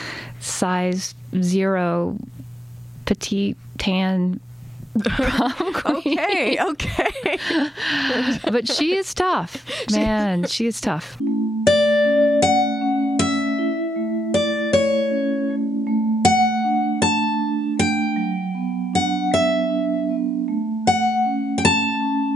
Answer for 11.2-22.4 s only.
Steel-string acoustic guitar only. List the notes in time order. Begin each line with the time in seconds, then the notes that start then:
11.67 D5
12.42 F#5
13.19 E5
14.34 D5
14.73 C#5
16.25 F#5
17.02 A5
17.79 G5
18.95 F#5
19.34 E5
20.87 F#5
21.58 G5
21.65 A5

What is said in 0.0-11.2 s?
size zero, petite, tan. Okay, okay. but she is tough, man. She is tough.